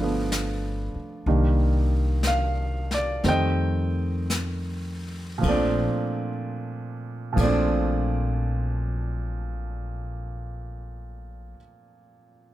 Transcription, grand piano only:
0.00 1.25 D3 soft
0.00 1.26 F3 soft
0.00 1.27 A3 soft
0.00 1.27 B3 soft
0.00 1.24 F4 medium
0.00 1.25 B4 medium
0.00 0.94 D5 medium
1.27 3.23 D#3 medium
1.27 3.23 G3 soft
1.27 3.25 A#3 soft
1.27 3.25 D4 medium
2.27 2.94 F5 medium
2.94 3.27 D5 medium
3.24 5.43 D#3 soft
3.24 5.43 G3 soft
3.24 5.43 A3 soft
3.24 5.44 C4 medium
3.28 5.42 D#5 medium
3.28 5.03 G5 medium
5.38 5.87 A#2 medium
5.38 5.89 F3 medium
5.45 5.91 A3 medium
5.45 5.92 C4 medium
5.45 5.89 D5 medium
5.51 5.94 D4 medium
7.33 11.55 A#2 medium
7.33 11.56 F3 medium
7.39 11.58 A3 medium
7.39 11.60 C4 medium
7.39 11.55 D5 medium
7.45 11.61 D4 medium

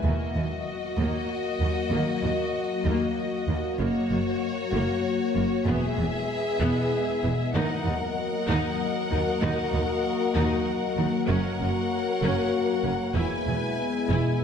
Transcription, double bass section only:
0.04 0.12 D#2 medium
0.36 0.44 D#2 soft
0.98 1.06 D#2 medium
1.61 1.69 D#2 soft
1.92 2.00 D#2 medium
2.23 2.31 D#2 soft
2.86 2.94 D#2 medium
3.48 3.56 D#2 soft
3.80 3.88 F#1 medium
4.11 4.19 F#1 medium
4.73 4.81 F#1 medium
5.36 5.44 F#1 soft
5.68 5.76 E1 medium
5.99 6.07 E1 medium
6.61 6.69 E1 medium
7.24 7.32 E1 medium
7.55 7.63 D#2 medium
7.86 7.94 D#2 medium
8.49 8.57 D#2 medium
9.11 9.19 D#2 medium
9.43 9.51 D#2 medium
9.73 9.81 D#2 medium
10.36 10.44 D#2 medium
10.99 11.07 D#2 medium
11.30 11.38 F#1 medium
11.61 11.69 F#1 medium
12.22 12.30 F#1 medium
12.85 12.93 F#1 soft
13.16 13.24 E1 medium
13.47 13.55 E1 medium
14.09 14.17 E1 medium

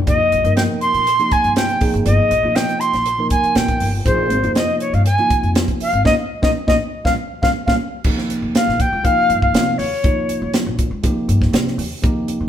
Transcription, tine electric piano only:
0.06 0.37 C3 medium
0.06 0.37 F3 medium
0.06 0.37 A#3 medium
0.06 0.38 D#4 medium
0.06 0.38 G4 medium
0.44 1.05 C3 medium
0.44 1.05 F3 medium
0.44 1.05 A#3 medium
0.44 1.05 D#4 medium
0.44 1.05 A#4 medium
1.19 1.79 C3 medium
1.19 1.80 F3 medium
1.19 1.80 A#3 medium
1.19 1.80 D#4 medium
1.19 1.82 G4 medium
1.81 2.31 C3 medium
1.81 2.32 F3 medium
1.81 2.32 A#3 medium
1.81 2.32 D#4 medium
1.81 2.32 G#4 medium
2.44 3.04 C3 medium
2.44 3.04 F3 medium
2.44 3.04 A#3 medium
2.44 3.05 D#4 medium
2.44 3.05 F4 medium
3.18 3.89 C3 medium
3.18 3.89 F3 medium
3.18 3.89 A#3 medium
3.18 3.89 D#4 medium
3.18 3.90 A#4 medium
4.06 4.36 C3 medium
4.06 4.36 F3 medium
4.06 4.36 A#3 medium
4.06 4.36 D#4 medium
4.06 4.37 G#4 medium
4.43 5.03 C3 medium
4.43 5.04 F3 medium
4.43 5.04 A#3 medium
4.43 5.04 D#4 medium
4.43 5.04 F4 medium
5.18 5.88 C3 medium
5.18 5.89 F3 medium
5.18 5.89 A#3 medium
5.18 5.89 D#4 medium
5.18 5.89 F4 medium
6.05 6.13 A#3 medium
6.05 6.13 C#4 medium
6.05 6.13 D#4 medium
6.43 6.50 A#3 medium
6.43 6.51 C#4 medium
6.43 6.51 D#4 medium
6.67 6.75 A#3 medium
6.67 6.75 C#4 medium
6.67 6.75 D#4 medium
7.06 7.14 G3 medium
7.06 7.13 A#3 medium
7.06 7.14 C#4 medium
7.44 7.51 G3 medium
7.44 7.51 A#3 medium
7.44 7.51 C#4 medium
7.69 7.76 G3 medium
7.69 7.76 A#3 medium
7.69 7.76 C#4 medium
8.05 8.86 C3 medium
8.05 8.86 F3 medium
8.05 8.86 A#3 medium
8.05 8.86 D#4 medium
8.05 8.87 G4 medium
9.03 9.85 C3 medium
9.03 9.85 F3 medium
9.03 9.85 A#3 medium
9.03 9.85 D#4 medium
9.03 9.85 F4 medium
10.03 10.85 C3 medium
10.03 10.85 F3 medium
10.03 10.85 A#3 medium
10.03 10.85 D#4 medium
10.03 10.85 F4 medium
11.03 11.84 C3 medium
11.03 11.85 F3 medium
11.03 11.85 A#3 medium
11.03 11.85 D#4 medium
11.03 11.85 G4 medium
12.02 12.48 C3 medium
12.02 12.48 F3 medium
12.02 12.48 A#3 medium
12.02 12.48 D#4 medium
12.02 12.48 G4 medium

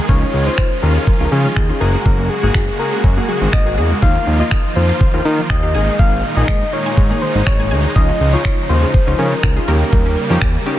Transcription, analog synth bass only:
0.09 0.24 C#2 loud
0.34 0.49 C#2 medium
0.83 0.98 D#2 medium
1.20 1.28 C#2 medium
1.32 1.47 C#3 loud
1.57 1.72 D#2 medium
1.81 1.97 F#1 loud
2.06 2.29 F#1 loud
2.43 2.51 G#1 medium
2.55 2.70 F#1 medium
3.04 3.19 F#2 loud
3.41 3.49 G#1 loud
3.53 3.79 G#1 medium
3.78 3.93 E2 medium
4.02 4.18 D#2 loud
4.27 4.42 D#2 medium
4.76 4.92 F2 medium
5.14 5.21 D#2 loud
5.25 5.41 D#3 loud
5.50 5.76 D#2 medium
5.75 5.90 G#1 medium
5.99 6.23 G#1 loud
6.37 6.44 A#1 medium
6.48 6.64 G#1 medium
6.97 7.13 G#2 loud
7.35 7.42 G#1 medium
7.47 7.73 G#1 medium
7.71 7.87 D2 medium
7.96 8.11 C#2 loud
8.20 8.36 C#2 loud
8.70 8.85 D#2 medium
9.07 9.15 C#2 loud
9.19 9.34 C#3 loud
9.43 9.59 C#2 medium
9.68 9.83 D#2 loud
9.93 10.16 D#2 loud
10.30 10.38 F2 medium
10.42 10.57 D#2 medium

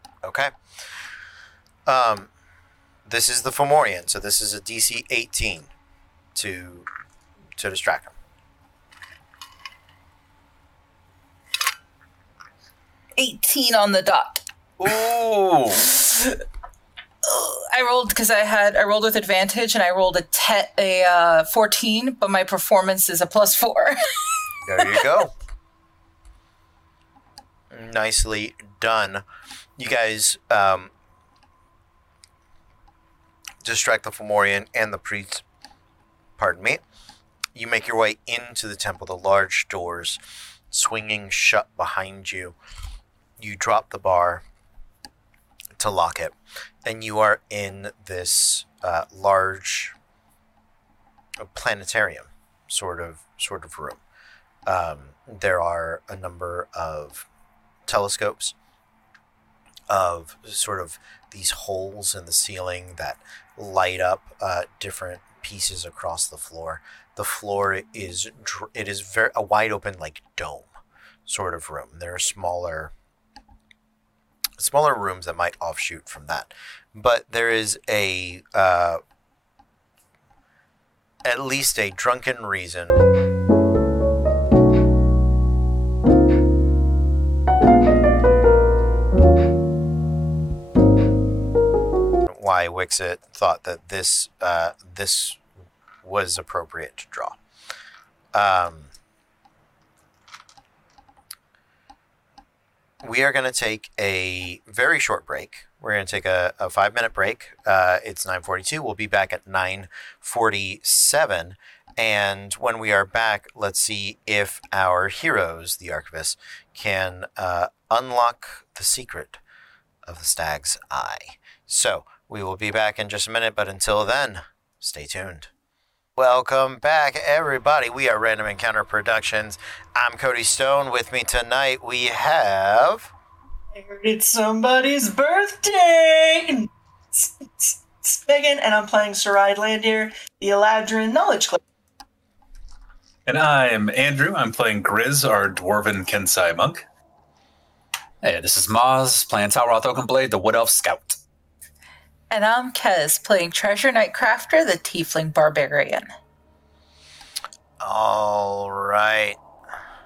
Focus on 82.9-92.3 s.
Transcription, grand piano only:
83.00 84.25 B4 medium
83.49 84.50 A3 soft
83.49 84.50 C#4 soft
83.49 84.52 E4 soft
83.49 84.52 G#4 soft
83.75 84.24 A4 soft
84.00 84.41 C#5 soft
84.25 84.66 D#5 soft
84.51 86.07 A3 soft
84.51 86.07 C#4 soft
84.51 86.06 D#4 soft
84.51 86.07 F#4 soft
86.04 87.60 A#3 soft
86.04 87.61 C4 soft
86.04 87.62 D#4 soft
86.09 87.61 F4 soft
87.47 87.60 F#5 medium
87.61 89.17 G#3 soft
87.61 89.17 B3 soft
87.61 89.17 D4 soft
87.61 89.18 F4 soft
87.67 87.90 F5 medium
87.87 88.13 D#5 medium
88.03 88.21 D5 medium
88.24 88.37 B4 medium
88.44 88.74 A#4 medium
89.12 90.71 F#3 soft
89.12 90.73 A#3 soft
89.20 90.75 C#4 soft
89.20 90.77 F4 soft
90.75 92.27 F#3 soft
90.75 92.27 A#3 soft
90.75 92.27 C4 soft
90.75 92.27 D#4 soft
91.55 91.92 A#4 soft
91.74 92.08 G#4 soft
91.93 92.17 F#4 soft
92.13 92.27 F4 soft

